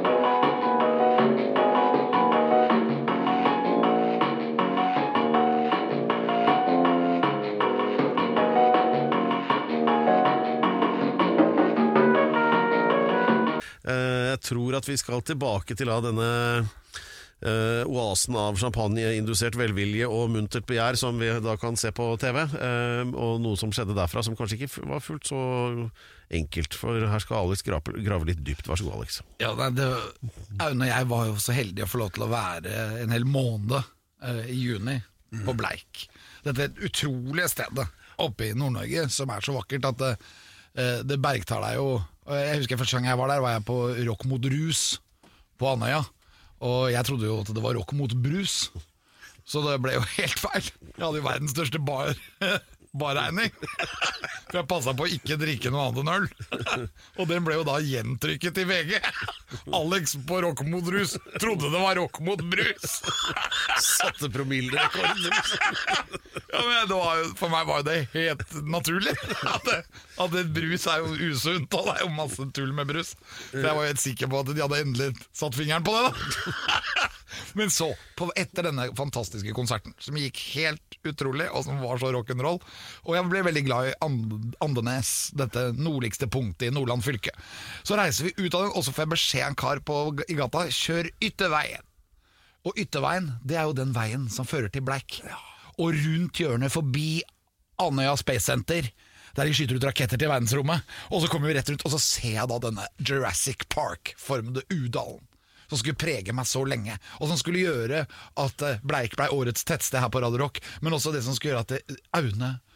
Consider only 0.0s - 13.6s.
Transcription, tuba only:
\new Staff \with { instrumentName = "Tuba" } { \clef bass \time 4/4 \key ees \minor \tempo 4 = 159 aes,,8. r8. ees,4. aes,,4~ | aes,,4. ees,4. ees,4~ | ees,4. bes,,4. ees,4~ | ees,8. r8. ees,4. bes,,4~ |
bes,,4. f,4. aes,4~ | aes,4. ees,4. ees,4~ | ees,8. r8. ees,4. ees,4~ | ees,4. bes,,4. ees,4~ |
ees,4. bes,,4. ees,4 | }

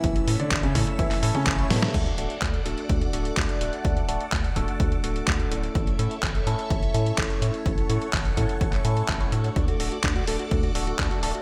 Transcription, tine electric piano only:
\new Staff \with { instrumentName = "Tine electric piano" } { \time 4/4 \key d \major \tempo 4 = 126 <a cis' e' a'>8 <a cis' e' a'>16 r8. <a cis' e' a'>4 <a cis' e' a'>8. <a cis' e' cis''>16 <a d' fis' a'>8~ | <a d' fis' a'>8 <a d' fis' a'>16 r8. <a d' fis' a'>4 <a d' fis' a'>4 <a d' fis' a'>8~ | <a d' fis' a'>8 <a d' fis' a'>16 r8. <a d' fis' a'>4 <a d' fis' a'>4 <a cis' e' a'>8~ | <a cis' e' a'>8 <a cis' e' a'>16 r8. <a cis' e' a'>4 <a cis' e' a'>4 <a cis' e' a'>8~ |
<a cis' e' a'>8 <a cis' e' a'>16 r8. <a cis' e' a'>4 <a cis' e' a'>8. <a cis' e' cis''>16 <a d' fis' a'>8~ | <a d' fis' a'>8 <a d' fis' a'>16 r8. <a d' fis' a'>4 <a d' fis' a'>4 <a d' fis' a'>8 | }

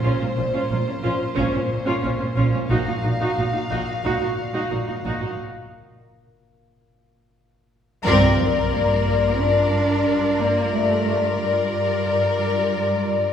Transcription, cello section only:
\new Staff \with { instrumentName = "Cello section" } { \clef bass \time 4/4 \key ees \dorian \tempo 4 = 90 bes,16 bes,16 bes,16 bes,16 bes,16 bes,16 bes,16 r16 bes,16 bes,16 r16 bes,16 bes,16 bes,16 bes,16 bes,16 | bes,16 bes,16 bes,16 bes,16 bes,16 bes,16 bes,16 r16 bes,16 bes,16 r16 bes,16 bes,16 bes,16 bes,16 bes,16 | r1 | \key g \minor c'4 bes4 d'4. bes8 |
a4 g2~ g8 r8 | }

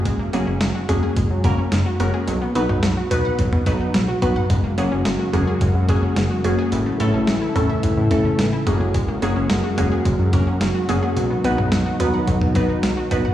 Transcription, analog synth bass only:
\new Staff \with { instrumentName = "Analog synth bass" } { \clef bass \time 4/4 \key fis \major \tempo 4 = 108 fis,,16 r16 fis,,16 fis,,16 fis,,16 r16 fis,,16 r16 fis,,16 fis,16 fis,,16 r16 fis,,16 r16 fis,,16 r16 | b,,16 r16 b,,16 b,,16 b,,16 r16 b,,16 r16 b,,16 b,16 b,,16 r16 b,,16 r16 b,,16 r16 | fis,,16 r16 fis,,16 fis,,16 fis,,16 r16 fis,,16 r16 fis,,16 fis,16 fis,,16 r16 fis,,16 r16 fis,,16 r16 | a,,16 r16 a,,16 a,,16 a,,16 r16 a,,16 r16 a,,16 a,16 a,,16 r16 a,,16 r16 fis,,8~ |
fis,,16 r16 fis,,16 fis,,16 fis,,16 r16 fis,,16 r16 fis,,16 fis,16 fis,,16 r16 fis,,16 r16 fis,,16 r16 | b,,16 r16 b,,16 b,,16 b,,16 r16 b,,16 r16 b,,16 b,16 b,,16 r16 b,,16 r16 b,,16 r16 | }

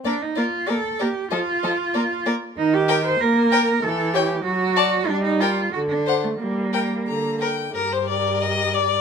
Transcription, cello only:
\new Staff \with { instrumentName = "Cello" } { \time 2/4 \key g \minor \tempo 4 = 95 d'16 ees'16 f'8 a'8 g'8 | f'4. r8 | ees'16 g'8 c''16 bes'4 | a'8 g'8 fis'4 |
d'16 ees'16 f'8 fis'16 d'8 a16 | bes4. r8 | g,2 | }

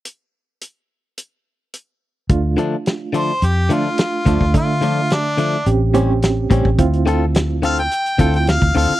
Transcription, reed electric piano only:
\new Staff \with { instrumentName = "Reed electric piano" } { \time 4/4 \key d \minor \tempo 4 = 107 r1 | <a d' f'>2 r8 <a d' f'>4 <a d' f'>8 | <a d' e''>2 <bis cis' g'>8 <bis cis' g'>4 <bis cis' g'>8 | <c' e' f'>2 r8 <c' e' f'>4. | }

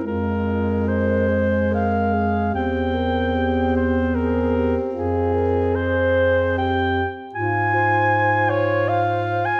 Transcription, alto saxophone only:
\new Staff \with { instrumentName = "Alto saxophone" } { \time 3/4 \key f \minor \tempo 4 = 75 f'4 bes'8 aes'8 bes'8 aes'8 | g'8 bes'8 g'4 aes'8 g'8 | f'8 bes'8 aes'4 g'8 r8 | f'8 c''2~ c''8 | }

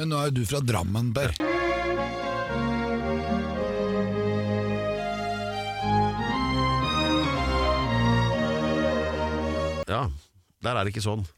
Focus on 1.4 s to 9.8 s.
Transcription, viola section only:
\new Staff \with { instrumentName = "Viola section" } { \time 4/4 \key aes \major \tempo 4 = 116 des''4 des''8 c''8 bes'4 g'4 | aes'4 aes'2~ aes'8 r8 | aes8. bes16 c'4 ees'8. des'16 c'4 | bes4 ees2~ ees8 r8 | }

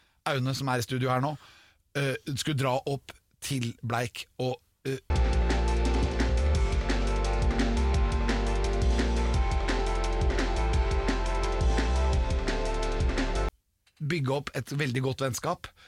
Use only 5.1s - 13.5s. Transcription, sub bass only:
\new Staff \with { instrumentName = "Sub bass" } { \clef bass \time 4/4 \key g \dorian \tempo 4 = 172 bes,,8 bes,,2. d,8 | g,,2.~ g,,8 c,8 | g,,8 g,,4. g,,8 bes,,4. | f,,2.~ f,,8 a,,8 |
f,,8 f,,4. f,,8 a,,8. c,8. | d,,2.~ d,,8 g,,8 | }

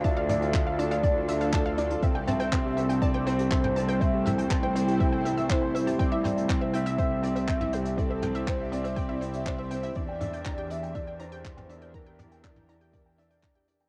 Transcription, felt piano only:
\new Staff \with { instrumentName = "Felt piano" } { \time 4/4 \key a \phrygian \tempo 4 = 121 d'16 d''16 d'16 f'16 d'16 f''16 d'16 d''16 d'16 f'16 d'16 f''16 d'16 d''16 d'16 f'16 | c'16 g''16 c'16 c''16 c'16 g'16 c'16 g''16 c'16 c''16 c'16 g'16 c'16 g''16 c'16 c''16 | c'16 g'16 c'16 g''16 c'16 c''16 c'16 g'16 c'16 g''16 c'16 e''16 e'16 g''16 c''16 g'16 | c'16 e'16 c'16 e''16 c'16 c''16 c'16 e'16 c'16 e''16 c'16 c''16 c'16 e'16 c'16 e''16 |
c'16 c''16 c'16 e'16 c'16 e''16 c'16 c''16 c'16 e'16 c'16 e''16 c'16 c''16 c'16 e'16 | d'16 g''16 d'16 d''16 d'16 g'16 d'16 g''16 d'16 d''16 d'16 g'16 d'16 g''16 d'16 d''16 | d'16 g'16 d'16 g''16 d'16 d''16 d'16 g'16 d'16 g''16 d'16 d''16 d'16 g'16 d'16 g''16 | }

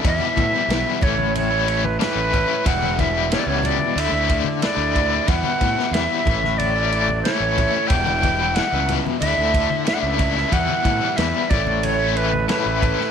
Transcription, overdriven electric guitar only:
\new Staff \with { instrumentName = "Overdriven electric guitar" } { \time 4/4 \key e \dorian \tempo 4 = 92 <e, b, e g b e'>8. <e g b e'>16 <e, b, e g b e'>8 <a, e a cis' e'>8. <a cis' e'>16 <e a cis' e'>8 <a, e a cis' e'>8 <e a cis' e'>16 <a cis' e'>16 | <e, b, e g b e'>8. <e g b e'>16 <e, b, e g b e'>4 <d a d' e'>16 <a d' e'>16 <d a d' e'>8 <d a d' e'>8 <d a d' e'>16 <a d' e'>16 | <e, b, e g b e'>8. <e g b e'>16 <e, b, e g b e'>8 <a, e a cis' e'>8. <a cis' e'>16 <e a cis' e'>8 <a, e a cis' e'>8 <e a cis' e'>16 <a cis' e'>16 | <e, b, e g b e'>8. <e g b e'>16 <e, b, e g b e'>4 <d a d' e'>16 <a d' e'>16 <d a d' e'>8 <d a d' e'>8 <d a d' e'>16 <a d' e'>16 |
<e, b, e g b e'>8. <e g b e'>16 <e, b, e g b e'>8 <a, e a cis' e'>8. <a cis' e'>16 <e a cis' e'>8 <a, e a cis' e'>8 <e a cis' e'>16 <a cis' e'>16 | }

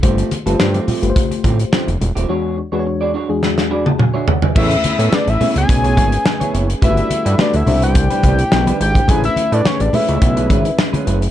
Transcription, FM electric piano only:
\new Staff \with { instrumentName = "FM electric piano" } { \time 4/4 \key e \dorian \tempo 4 = 106 << { r1 | r2 r8 b''16 a''16 gis''16 <gis' d'' e''>16 <cis'' fis''>16 <d'' gis''>16~ | \key a \major <d'' gis''>16 r2. r8. | r1 |
r1 | } \\ { <a f' g' c''>8 r16 <a f' g' b' c''>8. r16 <a f' g' b' c''>4. r8. | <e, gis d' fis' cis''>8 r16 <e, gis d' fis' b' cis''>8. r16 <e, gis d' fis' gis'>4. r8. | <a cis' gis' b'>8. r16 <a cis' gis' b'>16 r16 <a cis' gis' cis''>4. r4 | <a fis' g' b'>8. r16 <a fis' g' b'>16 r16 <b, d' e' c''>4. r4 |
<a cis' gis' b'>8. r16 <a cis' gis' b'>16 r16 <a cis' gis' b'>4. r4 | } >> }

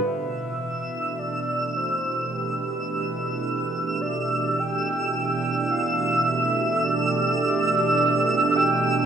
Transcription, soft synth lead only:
\new Staff \with { instrumentName = "Soft synth lead" } { \time 4/4 \key e \minor \tempo 4 = 53 e''4 d''8 c''8 b'4. d''8 | g''8 g''8 f''8 e''8 d''4. g''8 | }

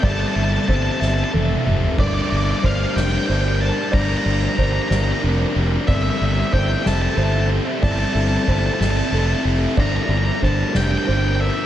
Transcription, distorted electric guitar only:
\new Staff \with { instrumentName = "Distorted electric guitar" } { \time 6/8 \key g \dorian \tempo 4. = 62 <g c' g' a' e''>8 <g' a' e''>8 <c' g' a' e''>8 <g' a' e''>8 <c' g' a' e''>8 <g' a' e''>8 | <g d' g' bes' d''>8 <g' bes' d''>8 <d' g' bes' d''>8 <g' bes' d''>8 <d' g' bes' d''>8 <g' bes' d''>8 | <g d' g' bes' d''>8 <g' bes' d''>8 <d' g' bes' d''>8 <g' bes' d''>8 <d' g' bes' d''>8 <g' bes' d''>8 | <g c' g' a' e''>8 <g' a' e''>8 <c' g' a' e''>8 <g' a' e''>8 <c' g' a' e''>8 <g' a' e''>8 |
<g c' g' a' e''>8 <g' a' e''>8 <c' g' a' e''>8 <g' a' e''>8 <c' g' a' e''>8 <g' a' e''>8 | <g d' g' bes' d''>8 <g' bes' d''>8 <d' g' bes' d''>8 <g' bes' d''>8 <d' g' bes' d''>8 <g' bes' d''>8 | }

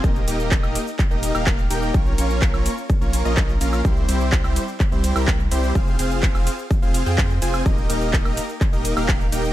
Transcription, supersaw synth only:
\new Staff \with { instrumentName = "Supersaw synth" } { \time 4/4 \key ees \mixolydian \tempo 4 = 126 <bes ees' g' bes' ees''>8 <bes ees' g' bes' ees''>8. <bes ees' g' bes' ees''>16 r8. <bes ees' g' bes' ees''>8 <bes ees' g' bes' f''>8 r16 <bes ees' g' bes' g''>8 | <bes des' f' bes' des''>8 <bes des' f' bes' des''>8. <bes des' f' bes' des''>16 r8. <bes des' f' bes' des''>8 <bes des' f' bes' ees''>8 r16 <bes des' f' bes' f''>8 | <g c' e' g' c''>8 <g c' e' g' c''>8. <g c' e' g' c''>16 r8. <g c' e' g' c''>8 <g c' e' g' bes'>16 r8 <g c' e' g' c''>8 | <c' f' aes' c'' f''>8 <c' f' aes' c'' f''>8. <c' f' aes' c'' f''>16 r8. <c' f' aes' c'' f''>8 <c' f' aes' c'' g''>8 r16 <c' f' aes' c'' aes''>8 |
<bes ees' g' bes' ees''>8 <bes ees' g' bes' ees''>8. <bes ees' g' bes' ees''>16 r8. <bes ees' g' bes' ees''>8 <bes ees' g' bes' f''>8 r16 <bes ees' g' bes' g''>8 | }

